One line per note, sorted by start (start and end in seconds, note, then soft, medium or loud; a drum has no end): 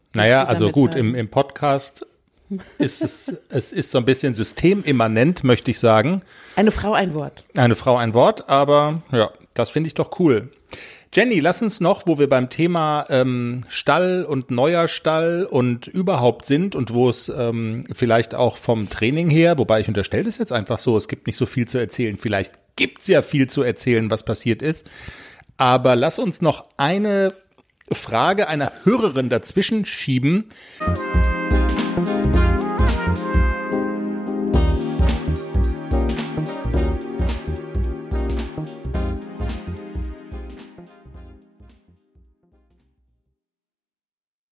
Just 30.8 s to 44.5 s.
30.80 34.50 F3 medium
30.80 31.51 G#3 medium
30.80 34.50 G#3 medium
30.80 31.52 C4 medium
30.80 31.52 D#4 medium
30.80 34.50 D#4 medium
30.80 31.52 G4 medium
30.80 30.97 D#5 loud
30.87 30.94 F2 medium
30.95 32.06 C5 loud
30.95 closed hi-hat medium
30.95 tambourine medium
31.14 31.21 F2 medium
31.14 kick loud
31.14 closed hi-hat soft
31.23 closed hi-hat medium
31.23 tambourine medium
31.51 31.90 G#3 medium
31.51 31.67 G#3 medium
31.51 31.90 C4 medium
31.51 31.67 D#4 medium
31.51 31.90 D#4 medium
31.51 31.67 F4 medium
31.51 31.90 G4 medium
31.51 kick medium
31.51 closed hi-hat medium
31.51 tambourine medium
31.69 snare medium
31.69 closed hi-hat medium
31.78 snare loud
31.78 clap loud
31.78 closed hi-hat medium
31.78 tambourine loud
31.97 32.04 F3 loud
32.06 32.22 G#3 medium
32.06 32.27 G#3 medium
32.06 32.27 C4 medium
32.06 32.22 D#4 medium
32.06 32.28 D#4 medium
32.06 32.22 F4 medium
32.06 32.28 G4 medium
32.06 open hi-hat medium
32.06 tambourine medium
32.24 32.31 C2 loud
32.24 closed hi-hat medium
32.33 32.53 F2 loud
32.33 32.49 G#3 medium
32.33 33.09 G#3 medium
32.33 33.09 C4 medium
32.33 32.50 D#4 medium
32.33 33.09 D#4 medium
32.33 32.50 F4 loud
32.33 32.63 F4 loud
32.33 32.43 F4 medium
32.33 kick loud
32.33 closed hi-hat medium
32.33 tambourine medium
32.41 33.13 G4 medium
32.61 32.80 G#4 loud
32.61 closed hi-hat medium
32.79 32.86 G#2 loud
32.79 32.88 G#3 medium
32.79 32.88 D#4 medium
32.79 32.88 F4 medium
32.79 32.90 C5 loud
32.79 kick loud
32.79 closed hi-hat medium
32.88 33.17 A#4 loud
32.88 snare loud
32.88 clap loud
32.88 closed hi-hat medium
32.88 tambourine medium
33.07 33.13 F2 medium
33.15 33.98 C5 loud
33.15 open hi-hat medium
33.15 tambourine medium
33.34 33.41 F2 medium
33.34 kick loud
33.34 closed hi-hat soft
33.72 34.10 G#3 medium
33.72 34.10 C4 medium
33.72 34.11 D#4 medium
33.72 34.11 G4 medium
34.26 34.47 G#3 medium
34.26 34.48 C4 medium
34.26 34.48 D#4 medium
34.26 34.48 G4 medium
34.53 34.73 D#2 loud
34.53 38.90 D#3 medium
34.53 34.70 G3 loud
34.53 35.29 A#3 medium
34.53 38.90 C#4 medium
34.53 34.70 C#4 medium
34.53 35.29 C#4 medium
34.53 34.70 D#4 loud
34.53 35.30 F4 medium
34.53 38.90 G4 medium
34.53 35.30 G4 loud
34.53 kick loud
34.53 closed hi-hat medium
34.53 crash loud
34.53 tambourine medium
34.81 closed hi-hat medium
34.99 35.06 F2 medium
34.99 35.08 G3 medium
34.99 35.08 C#4 medium
34.99 35.08 D#4 medium
34.99 kick loud
34.99 closed hi-hat medium
35.08 snare loud
35.08 clap medium
35.08 closed hi-hat medium
35.08 tambourine medium
35.28 35.34 D#2 loud
35.36 closed hi-hat medium
35.36 tambourine medium
35.54 35.61 G2 medium
35.54 kick loud
35.54 closed hi-hat soft
35.64 closed hi-hat medium
35.64 tambourine medium
35.91 36.07 G3 medium
35.91 36.46 A#3 medium
35.91 36.07 C#4 medium
35.91 36.46 C#4 medium
35.91 36.07 D#4 medium
35.91 36.46 F4 medium
35.91 36.47 G4 loud
35.91 kick medium
35.91 closed hi-hat medium
35.91 tambourine medium
36.09 snare medium
36.09 closed hi-hat medium
36.18 snare loud
36.18 clap loud
36.18 closed hi-hat medium
36.18 tambourine loud
36.37 36.44 D#3 loud
36.46 36.62 G3 medium
36.46 36.62 C#4 medium
36.46 36.62 D#4 medium
36.46 open hi-hat medium
36.46 tambourine medium
36.64 36.71 A#1 medium
36.64 closed hi-hat medium
36.74 36.93 D#2 loud
36.74 36.90 G3 loud
36.74 37.49 A#3 medium
36.74 36.90 C#4 medium
36.74 37.49 C#4 medium
36.74 36.90 D#4 loud
36.74 37.49 F4 medium
36.74 36.83 F#4 medium
36.74 kick loud
36.74 closed hi-hat medium
36.81 37.53 G4 loud
37.01 closed hi-hat medium
37.19 37.26 F2 medium
37.19 37.28 G3 medium
37.19 37.28 C#4 medium
37.19 37.28 D#4 medium
37.19 kick medium
37.19 closed hi-hat medium
37.28 snare loud
37.28 clap medium
37.28 closed hi-hat medium
37.48 37.54 D#2 medium
37.56 closed hi-hat medium
37.75 37.82 G2 medium
37.75 kick loud
37.75 closed hi-hat soft
37.84 closed hi-hat medium
38.11 38.27 G3 medium
38.11 38.66 A#3 medium
38.11 38.27 C#4 medium
38.11 38.66 C#4 medium
38.11 38.28 D#4 medium
38.11 38.66 F4 medium
38.11 38.66 G4 loud
38.11 kick loud
38.11 closed hi-hat medium
38.29 kick medium
38.29 snare medium
38.29 closed hi-hat medium
38.38 snare loud
38.38 clap medium
38.38 closed hi-hat medium
38.58 38.64 D#3 loud
38.66 open hi-hat medium
38.85 38.91 C2 medium
38.85 closed hi-hat medium
38.94 39.14 F2 loud
38.94 43.30 F3 medium
38.94 39.10 G#3 loud
38.94 43.30 G#3 medium
38.94 39.70 G#3 loud
38.94 39.70 C4 medium
38.94 43.30 D#4 medium
38.94 39.10 D#4 medium
38.94 39.70 D#4 medium
38.94 39.10 F4 loud
38.94 39.70 G4 loud
38.94 kick loud
38.94 closed hi-hat medium
39.22 closed hi-hat medium
39.40 39.47 G#2 medium
39.40 39.48 G#3 medium
39.40 39.48 D#4 medium
39.40 39.48 F4 medium
39.40 kick medium
39.40 closed hi-hat medium
39.49 39.57 F2 medium
39.49 snare loud
39.49 clap medium
39.49 closed hi-hat medium
39.67 39.74 F2 medium
39.76 closed hi-hat medium
39.95 40.02 F2 medium
39.95 kick loud
39.95 closed hi-hat soft
40.04 closed hi-hat medium
40.32 40.47 G#3 medium
40.32 40.86 G#3 loud
40.32 40.86 C4 medium
40.32 40.48 D#4 medium
40.32 40.87 D#4 medium
40.32 40.48 F4 medium
40.32 40.87 G4 loud
40.32 kick medium
40.32 closed hi-hat medium
40.49 snare medium
40.49 closed hi-hat medium
40.59 snare loud
40.59 clap loud
40.59 closed hi-hat medium
40.78 40.85 F3 loud
40.86 41.02 G#3 medium
40.86 41.03 D#4 medium
40.86 41.03 F4 medium
40.86 open hi-hat medium
41.05 41.12 C2 loud
41.05 closed hi-hat medium
41.14 41.34 F2 loud
41.14 41.30 G#3 loud
41.14 41.90 G#3 medium
41.14 41.90 C4 medium
41.14 41.30 D#4 medium
41.14 41.90 D#4 medium
41.14 41.30 F4 loud
41.14 41.90 G4 loud
41.14 kick loud
41.14 closed hi-hat medium
41.42 closed hi-hat medium
41.60 41.67 G#2 loud
41.60 41.68 G#3 medium
41.60 41.68 D#4 medium
41.60 41.68 F4 medium
41.60 kick medium
41.60 closed hi-hat medium
41.69 41.77 F2 soft
41.69 snare loud
41.69 clap medium
41.69 closed hi-hat medium
41.88 41.94 F2 loud
41.96 open hi-hat medium
42.15 42.22 F2 medium
42.15 kick loud
42.15 closed hi-hat soft
42.25 closed hi-hat medium
42.43 42.49 F3 loud
42.52 42.68 G#3 medium
42.52 43.06 G#3 medium
42.52 43.07 C4 medium
42.52 42.68 D#4 medium
42.52 43.07 D#4 medium
42.52 42.68 F4 medium
42.52 43.07 G4 loud
42.52 kick medium
42.52 closed hi-hat medium
42.70 42.77 F3 loud
42.70 kick medium
42.70 snare medium
42.70 closed hi-hat medium
42.79 42.93 C2 medium
42.79 snare loud
42.79 clap loud
42.79 closed hi-hat medium
42.98 kick loud
43.07 43.20 A#1 medium
43.07 open hi-hat medium
43.25 43.32 C2 medium
43.25 closed hi-hat medium